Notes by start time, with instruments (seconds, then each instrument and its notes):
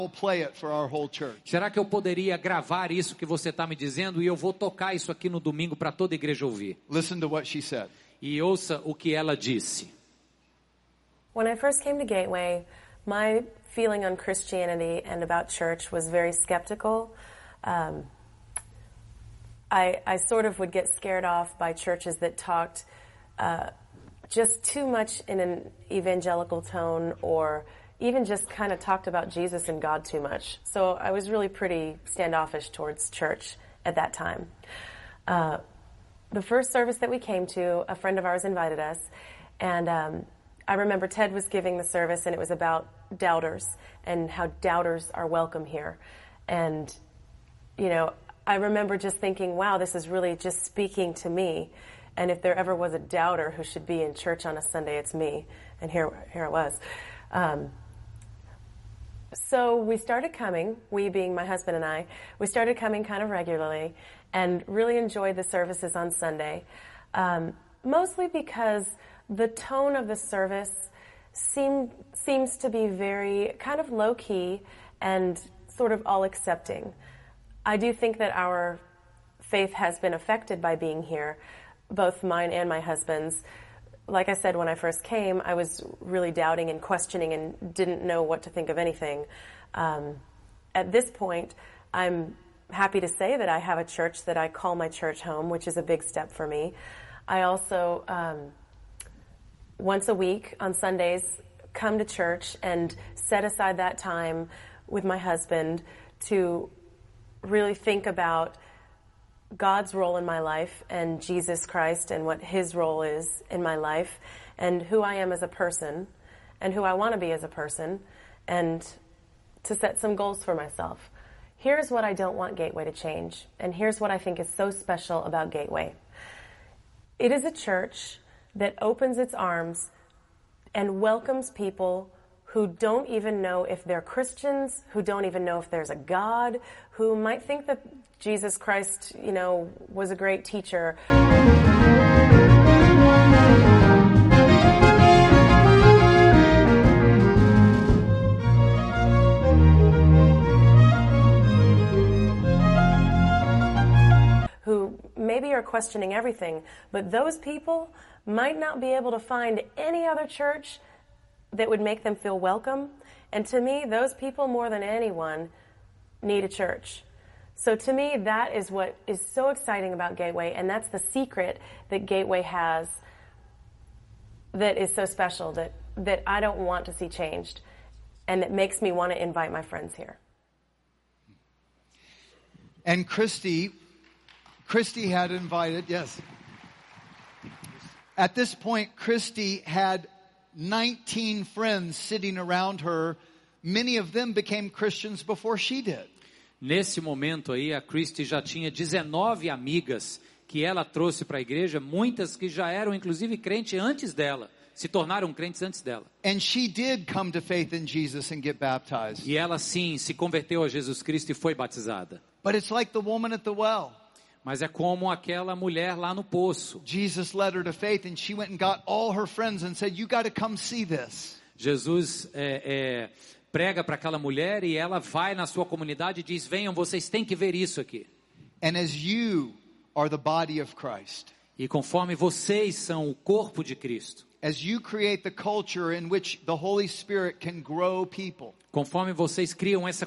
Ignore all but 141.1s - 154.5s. Already playing: french horn section C#4, cello section C#4, violin section C#4 C#5, viola section C#4, trumpet section F4, oboe A#4, flute C#5
141.12 double bass section A#1, snare
141.28 double bass section D#2, french horn section C4, violin section C4 C5, cello section C4, trumpet section D#4, oboe G#4, flute C5, concert bass drum, snare
141.44 double bass section D#2, french horn section A#3, violin section A#3 A#4, cello section A#3, trumpet section C#4, oboe G4, flute A#4
141.63 double bass section D#2, violin section G#3 G#4, cello section G#3, french horn section G#3, trumpet section C4, oboe F4, flute G#4
141.79 double bass section D#2, violin section A#3 A#4, french horn section A#3, cello section A#3, trumpet section D#4, viola section D#4, oboe G4, flute A#4, concert bass drum, snare
141.96 double bass section D#2, violin section C4 C5, cello section C4, french horn section C4, trumpet section D#4, oboe G#4, flute C5
142.14 double bass section D#2, snare
142.30 double bass section A#1, timpani A#2, violin section A#3 A#4, french horn section A#3, cello section A#3, trumpet section C#4, viola section C#4, oboe F4, flute A#4, concert bass drum, snare
142.46 double bass section A#1, french horn section C#4, violin section C#4 C#5, cello section C#4, trumpet section F4, oboe A#4, flute C#5
142.62 double bass section A#1, french horn section D#4, violin section D#4 D#5, cello section D#4, trumpet section G4, oboe C5, flute D#5, snare
142.80 double bass section A#1, violin section F4 F5, french horn section F4, cello section F4, trumpet section A#4, oboe C#5, flute F5, concert bass drum, snare
142.97 double bass section A#1, violin section C#4 C#5, french horn section C#4, cello section C#4, trumpet section F4, oboe A#4, flute C#5
143.15 double bass section A#1, snare
143.30 double bass section G#1, violin section C4 C5, french horn section C4, cello section C4, trumpet section D#4, viola section D#4, oboe G#4, flute C5, concert bass drum, snare
143.46 double bass section G#1, violin section A#3 A#4, french horn section A#3, cello section A#3, trumpet section C#4, oboe G4, flute A#4
143.63 double bass section G#1, french horn section G#3, cello section G#3, violin section G#3 G#4, trumpet section C4, oboe F4, flute G#4
143.79 double bass section G#1, violin section G3 G4, cello section G3, trumpet section A#3, oboe D#4, flute G4, concert bass drum, snare
143.83 french horn section G3
143.98 double bass section G#1
144.14 double bass section G#1, snare
144.30 double bass section F1, violin section C4 C5, french horn section C4, cello section C4, trumpet section F4, viola section F4, oboe G#4, flute C5, concert bass drum, snare, crash
144.47 double bass section F1, cello section D#4, violin section D#4 D#5, french horn section D#4, trumpet section G4, oboe C5, flute D#5
144.64 double bass section F1, cello section F4, violin section F4 F5, trumpet section G#4, oboe C#5, flute F5, snare
144.68 french horn section F4
144.80 double bass section F1, viola section C3, violin section G#4 G#5, cello section G#4, trumpet section C5, oboe F5, flute G#5, concert bass drum, snare
144.85 french horn section G#4
144.96 double bass section F1, violin section F4 F5, cello section F4, french horn section F4, trumpet section G#4, oboe C#5, flute F5
145.14 double bass section F1, snare
145.30 double bass section A#1, violin section C#4 C#5, cello section C#4, viola section C#4, trumpet section F4, oboe A#4, flute C#5, concert bass drum, snare
145.35 french horn section C#4
145.48 double bass section A#1, violin section F4 F5, cello section F4, french horn section F4, trumpet section G#4, oboe C#5, flute F5
145.64 double bass section A#1, violin section G4 G5, cello section G4, french horn section G4, trumpet section A#4, oboe D#5, flute G5
145.80 double bass section A#1, viola section F4, violin section G#4 G#5, cello section G#4, french horn section G#4, trumpet section C5, oboe F5, flute G#5, concert bass drum, snare
145.98 double bass section A#1, violin section F4 F5, cello section F4, french horn section F4, trumpet section G#4, oboe C#5, flute F5
146.16 double bass section A#1, snare
146.31 double bass section A#1, cello section D#4, french horn section D#4, violin section D#4 D#5, viola section G4, trumpet section G4, oboe A#4, flute D#5, concert bass drum, snare
146.50 double bass section A#1
146.66 double bass section A#1, cello section A#3, french horn section A#3, violin section A#3 A#4, trumpet section C#4, oboe G4, flute A#4, snare
146.82 double bass section A#1, cello section C4, violin section C4 C5, french horn section C4, trumpet section D#4, viola section F4, oboe G#4, flute C5, concert bass drum, snare
147.00 double bass section A#1, cello section A#3, violin section A#3 A#4, french horn section A#3, trumpet section C#4, oboe G4, flute A#4
147.17 double bass section A#1, violin section G3 G4, cello section G3, french horn section G3, trumpet section A#3, oboe D#4, flute G4, snare
147.34 double bass section G#1, cello section G#3, violin section G#3 G#4, french horn section G#3, trumpet section C4, viola section C4, oboe D#4, flute G#4, concert bass drum, snare
147.55 double bass section G#1
147.72 double bass section G#1
147.88 double bass section G#1, viola section G#4, concert bass drum, snare
148.06 double bass section G#1, viola section C5
148.23 double bass section G#1
148.39 double bass section A#1, cello section A#2, viola section A#4, violin section F5 C#6
148.44 violin section C#5
148.57 violin section A#4 C#5 A#5, viola section C#5
148.75 violin section C#5 F5 C#6, viola section D#5
148.92 double bass section A#1, cello section A#2, violin section A#4 C#5 A#5, viola section F5
149.09 viola section C#5, violin section C#5 F5 C#6
149.24 violin section A#4 C#5 A#5
149.42 double bass section D#2, cello section D#3, violin section A#4 D#5 G5, viola section C5
149.58 violin section G4 G5 A#5, viola section A#4
149.75 viola section G#4, violin section A#4 D#5 G5
149.92 double bass section D#2, cello section D#3, violin section G4 G5 A#5, viola section A#4
150.09 violin section A#4 D#5 G5, viola section C5
150.28 violin section G4 G5 A#5
150.42 double bass section A#1, cello section A#2, violin section C#4 C#5, viola section A#4
150.47 violin section C#6
150.59 violin section F4 A#4 A#5, viola section C#5
150.76 violin section C#4 C#5 C#6, viola section D#5
150.93 double bass section A#1, cello section A#2, violin section F4 A#4 A#5, viola section F5
151.09 violin section C#4 C#5 C#6, viola section C#5
151.28 violin section F4 A#4 A#5
151.43 double bass section G#1, cello section G#2, viola section C5, violin section C5 D#5 D#6
151.60 violin section G#4 C5 C6, viola section A#4
151.77 viola section G#4, violin section C5 D#5 D#6
151.93 double bass section G#1, cello section G#2, viola section G4, violin section G#4 C5 C6
152.11 violin section C5 D#5 D#6
152.28 violin section G#4 C5 C6
152.43 double bass section F1, cello section F2, violin section F4 F5 G#5, viola section C5
152.61 violin section G#4 G#5 C6, viola section D#5
152.77 violin section F4 F5 G#5, viola section F5
152.93 violin section G#4 G#5 C6, viola section G#5
153.09 violin section F4 F5 G#5, viola section F5
153.26 violin section G#4 G#5 C6
153.42 double bass section A#1, cello section A#2, violin section C#4 F5 A#5, viola section C#5
153.60 violin section F4 C#5 C#6, viola section F5
153.76 violin section C#4 F5 A#5, viola section G5
153.94 violin section F4 C#5 C#6, viola section G#5
154.10 violin section C#4 F5 A#5, viola section F5
154.28 violin section F4 C#5 C#6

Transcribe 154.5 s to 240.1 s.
who maybe are questioning everything, but those people might not be able to find any other church that would make them feel welcome. And to me, those people more than anyone need a church. So to me, that is what is so exciting about Gateway, and that's the secret that Gateway has that is so special that, that I don't want to see changed and that makes me want to invite my friends here. And Christy, Christy had invited, yes. At this point, Christy had 19 friends sitting around her. Many of them became Christians before she did. Nesse momento aí, a Christy já tinha 19 amigas que ela trouxe para a igreja, muitas que já eram inclusive crentes antes dela, se tornaram crentes antes dela. And she did come to faith in Jesus and get baptized. E ela sim se converteu a Jesus Cristo e foi batizada. But it's like the woman at the well. Mas é como aquela mulher lá no poço. Jesus led her to faith and she went and got all her friends and said, you got to come see this. Jesus é, é, prega para aquela mulher e ela vai na sua comunidade e diz: venham, vocês têm que ver isso aqui. And as you are the body of Christ, E conforme vocês são o corpo de Cristo, as you create the culture in which the Holy Spirit can grow people, conforme vocês criam essa